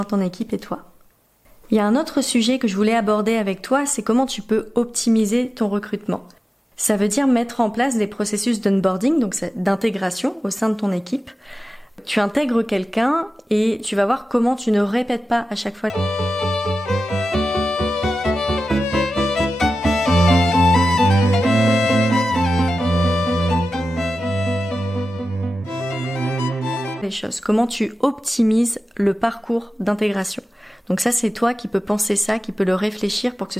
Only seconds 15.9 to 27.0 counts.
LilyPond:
<<
  \new Staff \with { instrumentName = "Violin" } { \time 3/4 \key d \mixolydian \tempo 4 = 130 d''2 c''8 e''8 | d''4. fis''8 e''16 d''8 c''16 | b'8 c''8 d''8 e''8 fis''8 e''8 | \key c \major d''8 f''8 a''8 b''8 a''16 g''8 f''16 |
e''4. b''8 a''16 g''8 f''16 | d''4. a''8 g''8 e''8 | e''4 d''4 r4 | c''16 e''16 c''16 e''16 c''16 e''16 c''16 e''16 c''16 e''16 c''16 e''16 | }
  \new Staff \with { instrumentName = "Violin" } { \time 3/4 \key d \mixolydian b'4 a'4 g'4 | fis'4 b'4 a'4 | cis''4 b'4 a'4~ | \key c \major a'2 b'4 |
c''2 a'4 | b'2 c''4 | b'2~ b'8 r8 | e''8 f''8 g''8 b''8 a''8 g''8 | }
  \new Staff \with { instrumentName = "Viola" } { \time 3/4 \key d \mixolydian a'8 a'8 a'8 a'8 b'8 b'8 | fis'8 fis'8 fis'8 fis'8 fis'8 fis'8 | e'8 e'8 e'8 e'8 d'8 d'8 | \key c \major c'8 c'8 c'8 c'8 b8 b8 |
c'8 c'8 c'8 c'8 c'8 c'8 | b8 b8 b8 b8 c'8 c'8 | b8 b8 b8 b8 b8 b8 | e'16 g'16 e'16 g'16 e'16 g'16 e'16 g'16 e'16 g'16 e'16 g'16 | }
  \new Staff \with { instrumentName = "Cello" } { \clef bass \time 3/4 \key d \mixolydian fis,8 fis,8 fis,8 fis,8 g,8 g,8 | d,8 d,8 d,8 d,8 d,8 d,8 | cis,8 cis,8 cis,8 cis,8 d,8 d,8 | \key c \major f,4 f,4 g,4 |
a,4 a,4 f,4 | f,4 f,4 e,4 | g,4 g,4 g,4 | c2. | }
>>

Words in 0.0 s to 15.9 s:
ton équipe et toi. Il y a un autre sujet que je voulais aborder avec toi, c'est comment tu peux optimiser ton recrutement. Ça veut dire mettre en place des processus d'onboarding, donc d'intégration au sein de ton équipe, tu intègres quelqu'un et tu vas voir comment tu ne répètes pas à chaque fois